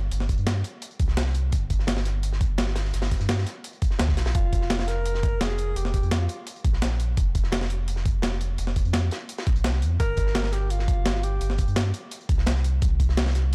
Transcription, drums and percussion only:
0.11 closed hi-hat medium
0.20 snare soft
0.29 kick medium
0.29 closed hi-hat medium
0.38 closed hi-hat soft
0.47 snare loud
0.47 closed hi-hat medium
0.64 closed hi-hat medium
0.82 closed hi-hat medium
0.91 closed hi-hat soft
1.00 kick medium
1.00 closed hi-hat medium
1.08 snare soft
1.17 snare loud
1.17 closed hi-hat medium
1.26 snare soft
1.34 closed hi-hat medium
1.52 kick loud
1.52 closed hi-hat medium
1.70 kick medium
1.70 closed hi-hat medium
1.79 snare soft
1.87 snare loud
1.87 closed hi-hat medium
1.87 open hi-hat medium
1.97 snare soft
1.97 snare medium
2.05 snare soft
2.05 closed hi-hat medium
2.23 closed hi-hat medium
2.32 snare soft
2.41 kick loud
2.41 closed hi-hat medium
2.58 snare loud
2.58 closed hi-hat medium
2.67 snare soft
2.76 snare loud
2.76 closed hi-hat medium
2.76 open hi-hat medium
2.85 snare soft
2.93 snare soft
2.93 closed hi-hat medium
3.02 snare loud
3.02 snare soft
3.02 open hi-hat medium
3.11 kick medium
3.11 snare soft
3.11 closed hi-hat medium
3.20 snare soft
3.20 closed hi-hat medium
3.29 snare loud
3.29 closed hi-hat medium
3.29 open hi-hat medium
3.38 snare medium
3.47 snare soft
3.47 closed hi-hat medium
3.64 closed hi-hat medium
3.73 closed hi-hat soft
3.82 kick loud
3.82 closed hi-hat medium
3.91 snare soft
3.99 snare medium
3.99 snare loud
3.99 closed hi-hat medium
3.99 open hi-hat medium
4.09 kick medium
4.09 snare soft
4.17 snare loud
4.17 closed hi-hat medium
4.17 open hi-hat medium
4.26 snare loud
4.26 open hi-hat medium
4.35 kick loud
4.35 closed hi-hat medium
4.53 kick medium
4.53 closed hi-hat medium
4.62 snare soft
4.70 snare loud
4.70 closed hi-hat medium
4.70 open hi-hat medium
4.79 snare soft
4.79 snare medium
4.88 snare soft
4.88 closed hi-hat medium
5.05 closed hi-hat medium
5.14 snare soft
5.23 kick loud
5.23 closed hi-hat medium
5.41 snare loud
5.41 closed hi-hat loud
5.41 closed hi-hat medium
5.49 snare soft
5.58 closed hi-hat medium
5.76 closed hi-hat medium
5.85 snare soft
5.94 kick medium
5.94 closed hi-hat medium
6.03 closed hi-hat soft
6.11 snare loud
6.11 closed hi-hat medium
6.11 closed hi-hat loud
6.29 closed hi-hat medium
6.47 closed hi-hat medium
6.56 closed hi-hat soft
6.64 kick loud
6.64 closed hi-hat medium
6.73 snare soft
6.82 snare loud
6.82 closed hi-hat medium
6.82 closed hi-hat loud
6.92 snare soft
7.00 closed hi-hat medium
7.17 kick loud
7.17 closed hi-hat medium
7.35 kick medium
7.35 closed hi-hat medium
7.44 snare soft
7.52 snare loud
7.52 closed hi-hat medium
7.52 open hi-hat medium
7.61 snare soft
7.61 snare medium
7.70 closed hi-hat medium
7.88 closed hi-hat medium
7.96 snare soft
8.06 kick loud
8.06 closed hi-hat medium
8.22 snare loud
8.22 closed hi-hat medium
8.32 snare soft
8.41 closed hi-hat medium
8.58 closed hi-hat medium
8.67 snare soft
8.76 kick medium
8.76 closed hi-hat medium
8.85 closed hi-hat soft
8.93 snare loud
8.93 closed hi-hat medium
9.11 snare medium
9.11 closed hi-hat medium
9.29 closed hi-hat medium
9.38 snare loud
9.38 closed hi-hat medium
9.46 kick loud
9.46 snare soft
9.46 closed hi-hat medium
9.56 closed hi-hat medium
9.64 snare loud
9.64 closed hi-hat medium
9.73 snare soft
9.82 closed hi-hat medium
10.00 kick loud
10.00 closed hi-hat medium
10.17 kick medium
10.17 closed hi-hat medium
10.27 snare soft
10.35 snare loud
10.35 closed hi-hat medium
10.35 open hi-hat medium
10.44 snare medium
10.44 snare soft
10.52 snare soft
10.52 closed hi-hat medium
10.70 closed hi-hat medium
10.79 snare soft
10.88 kick loud
10.88 closed hi-hat medium
11.05 snare loud
11.05 closed hi-hat medium
11.14 snare soft
11.23 closed hi-hat medium
11.41 closed hi-hat medium
11.50 snare soft
11.58 kick medium
11.58 closed hi-hat medium
11.68 closed hi-hat soft
11.76 snare loud
11.76 closed hi-hat medium
11.94 closed hi-hat medium
12.11 closed hi-hat medium
12.21 closed hi-hat soft
12.29 kick loud
12.29 closed hi-hat medium
12.38 snare soft
12.46 snare loud
12.46 closed hi-hat medium
12.56 snare soft
12.64 closed hi-hat medium
12.82 kick loud
12.82 closed hi-hat medium
13.00 kick medium
13.00 closed hi-hat medium
13.09 snare soft
13.17 snare loud
13.17 closed hi-hat medium
13.17 open hi-hat medium
13.26 snare soft
13.26 snare medium
13.35 snare soft
13.35 closed hi-hat medium

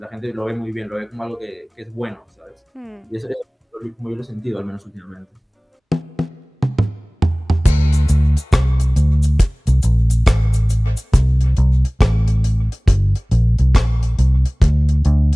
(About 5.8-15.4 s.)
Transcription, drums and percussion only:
5.92 high tom medium
6.19 high tom soft
6.62 mid tom medium
6.79 mid tom medium
7.22 floor tom medium
7.50 floor tom medium
7.65 kick loud
7.65 crash medium
7.65 cabasa medium
7.93 closed hi-hat medium
7.93 cabasa medium
8.09 closed hi-hat medium
8.09 cabasa medium
8.37 closed hi-hat medium
8.37 cabasa medium
8.53 kick loud
8.53 cross-stick loud
8.53 closed hi-hat medium
8.53 cabasa medium
8.80 closed hi-hat medium
8.80 cabasa soft
8.96 closed hi-hat medium
8.96 cabasa medium
9.23 closed hi-hat medium
9.23 cabasa medium
9.40 kick loud
9.40 closed hi-hat loud
9.40 cabasa medium
9.67 closed hi-hat medium
9.67 cabasa soft
9.82 closed hi-hat medium
9.82 cabasa medium
10.10 closed hi-hat soft
10.10 cabasa medium
10.26 kick loud
10.26 cross-stick loud
10.26 closed hi-hat medium
10.26 cabasa medium
10.53 closed hi-hat medium
10.53 cabasa medium
10.70 closed hi-hat medium
10.70 cabasa soft
10.97 closed hi-hat soft
10.97 cabasa medium
11.14 kick loud
11.14 closed hi-hat medium
11.14 cabasa medium
11.41 closed hi-hat medium
11.57 closed hi-hat medium
11.85 closed hi-hat medium
12.01 kick loud
12.01 cross-stick loud
12.01 closed hi-hat medium
12.28 closed hi-hat medium
12.44 closed hi-hat medium
12.72 closed hi-hat medium
12.88 kick loud
12.88 closed hi-hat medium
13.15 closed hi-hat medium
13.31 closed hi-hat medium
13.58 closed hi-hat soft
13.75 kick loud
13.75 cross-stick loud
13.75 closed hi-hat medium
14.03 closed hi-hat medium
14.19 closed hi-hat medium
14.45 closed hi-hat medium
14.62 kick loud
14.62 closed hi-hat medium
14.89 closed hi-hat soft
15.05 closed hi-hat medium

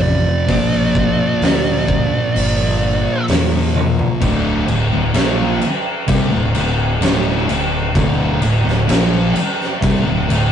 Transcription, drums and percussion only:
0.49 kick loud
0.49 open hi-hat medium
0.95 kick medium
1.42 snare loud
1.42 open hi-hat medium
1.88 kick medium
2.36 open hi-hat medium
3.28 snare loud
3.28 open hi-hat medium
3.75 high tom medium
3.99 floor tom loud
4.22 kick loud
4.22 crash medium
4.68 crash medium
5.14 snare loud
5.14 crash medium
5.61 crash medium
6.08 kick loud
6.08 crash medium
6.55 crash medium
7.02 snare loud
7.02 crash medium
7.49 crash medium
7.95 kick loud
7.95 crash medium
8.42 crash medium
8.68 snare soft
8.89 snare loud
8.89 crash loud
9.36 crash medium
9.61 snare soft
9.82 kick loud
9.82 crash medium
10.30 crash medium

